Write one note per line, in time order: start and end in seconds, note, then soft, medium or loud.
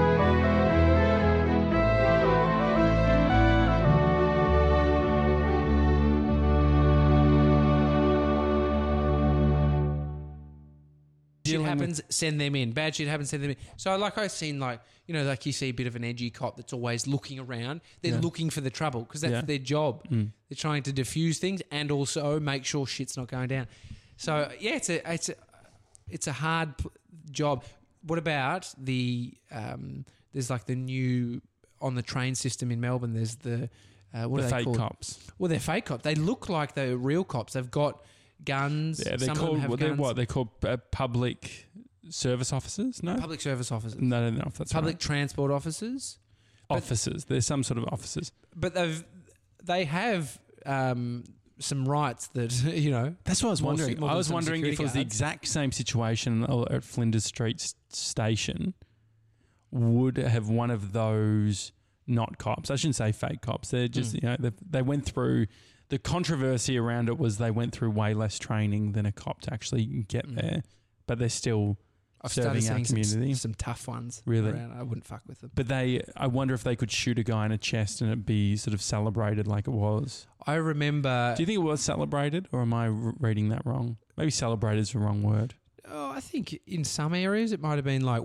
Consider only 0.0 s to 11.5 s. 0.00 0.13 E2 medium
0.00 1.73 B2 soft
0.00 1.73 E3 medium
0.00 0.43 G#3 soft
0.00 0.34 G#3 soft
0.00 0.43 B3 soft
0.00 0.43 E4 soft
0.00 0.18 G#4 medium
0.00 0.18 B4 medium
0.17 0.64 E2 medium
0.17 0.70 F#4 medium
0.17 0.43 B4 medium
0.17 0.30 D5 medium
0.35 0.68 G#3 soft
0.44 0.94 G#3 medium
0.44 0.94 B3 soft
0.44 0.94 E4 soft
0.44 1.44 C5 medium
0.44 1.44 E5 medium
0.53 1.54 E4 soft
0.69 1.15 E2 medium
0.69 1.02 G#3 soft
0.69 0.94 E4 medium
0.95 1.45 G#3 medium
0.95 1.45 B3 medium
0.95 1.46 E4 medium
0.95 1.21 A4 medium
1.03 1.36 G#3 soft
1.20 1.66 E2 medium
1.20 1.74 B3 soft
1.20 1.46 G#4 medium
1.37 1.74 G#3 soft
1.45 1.72 G#3 medium
1.45 1.72 B3 medium
1.45 1.71 E4 soft
1.45 1.53 F#4 medium
1.55 3.89 E4 soft
1.71 2.17 A1 medium
1.71 3.89 A2 medium
1.71 1.79 E4 medium
1.71 2.20 C5 medium
1.71 2.26 E5 medium
1.89 2.23 A3 soft
1.98 2.48 A3 medium
1.98 2.48 C4 medium
1.98 2.49 E4 soft
1.98 2.23 G4 medium
2.07 2.40 E3 soft
2.23 2.70 A1 medium
2.23 2.94 A3 soft
2.23 2.76 F#4 medium
2.23 2.41 G4 medium
2.23 2.46 B4 medium
2.40 2.76 E3 soft
2.40 2.58 A4 soft
2.44 2.61 C5 medium
2.49 3.02 A3 soft
2.49 3.02 C4 soft
2.49 3.02 E4 medium
2.59 3.66 C4 soft
2.59 2.76 B4 medium
2.59 2.78 D5 medium
2.76 3.24 A1 medium
2.76 3.12 E3 soft
2.76 2.85 E4 medium
2.76 3.30 C5 medium
2.76 3.29 E5 medium
2.96 3.30 A3 soft
3.03 3.57 A3 soft
3.03 3.57 C4 soft
3.03 3.30 D4 soft
3.03 3.58 E4 soft
3.13 3.48 E3 soft
3.30 3.79 A1 soft
3.30 4.23 A3 soft
3.30 3.85 E4 soft
3.30 3.66 D5 medium
3.30 3.69 F#5 medium
3.49 3.89 E3 soft
3.58 3.85 A3 soft
3.58 3.86 C4 soft
3.58 3.86 E4 soft
3.67 3.89 C4 soft
3.67 3.87 C5 medium
3.67 3.87 E5 medium
3.85 4.37 D2 soft
3.85 6.28 D3 soft
3.85 4.70 D3 medium
3.85 4.14 A3 soft
3.85 4.14 D4 soft
3.85 5.93 F#4 medium
3.85 4.14 F#4 soft
3.85 5.62 A4 soft
3.85 5.65 D5 medium
4.05 4.42 D4 soft
4.15 4.73 A3 soft
4.15 4.73 D4 soft
4.15 4.38 F#4 soft
4.25 4.63 A3 soft
4.44 4.97 D2 soft
4.44 5.23 D4 soft
4.44 5.00 A4 medium
4.64 5.02 A3 soft
4.74 5.33 A3 soft
4.74 5.33 D4 soft
4.84 6.07 F#4 soft
5.04 5.58 D2 medium
5.04 5.44 A3 soft
5.04 5.24 D4 medium
5.24 5.65 D4 soft
5.24 5.45 F#4 soft
5.34 5.95 A3 soft
5.34 5.95 D4 soft
5.45 5.86 A3 soft
5.45 5.66 G4 soft
5.66 6.22 D2 soft
5.66 6.42 D4 soft
5.66 6.28 A4 soft
5.87 6.34 A3 soft
5.96 6.28 A3 soft
5.96 6.28 D4 soft
6.08 6.49 F#4 soft
6.29 9.70 D2 medium
6.29 9.70 D2 soft
6.29 10.19 D3 soft
6.29 9.71 D3 soft
6.29 9.70 A3 soft
6.29 9.70 D4 soft
6.29 9.70 F#4 soft
6.29 9.71 F#4 soft
6.29 9.70 D5 medium
6.36 9.77 A3 soft
6.43 9.84 D4 soft
6.50 9.91 F#4 soft
6.57 9.98 D5 soft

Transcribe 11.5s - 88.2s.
shit happens, send them in. Bad shit happens, send them in. So, like I've seen, like you know, like you see a bit of an edgy cop that's always looking around. They're Yeah. looking for the trouble because that's Yeah. Mm. their job. They're trying to diffuse things and also make sure shit's not going down. So, yeah, it's a it's a it's a hard p- job. What about the um, there's like the new on the train system in Melbourne. There's the uh, what the are they fake called? cops. Well, they're fake cops. They look like they're real cops. They've got guns. Yeah, they're Some of them have What, they're guns. what they're called uh, public service officers. No, Public service officers. no, know if that's Public right. transport officers. officers. There's some sort of officers. But they've they have um, some rights that you know. That's what I was wondering. I was wondering if it was the exact same situation at Flinders Street station. Would have one of those not cops? I shouldn't say fake cops. They're just Hmm. you know they, they went through. The controversy around it was they went through way less training than a cop to actually get Mm. there, but they're still I've serving our seeing some, community. some tough ones. Really? around. I wouldn't fuck with them. But they, I wonder if they could shoot a guy in a chest and it be sort of celebrated like it was. I remember. Do you think it was celebrated, or am I reading that wrong? Maybe celebrated is the wrong word. oh, I think in some areas it might have been like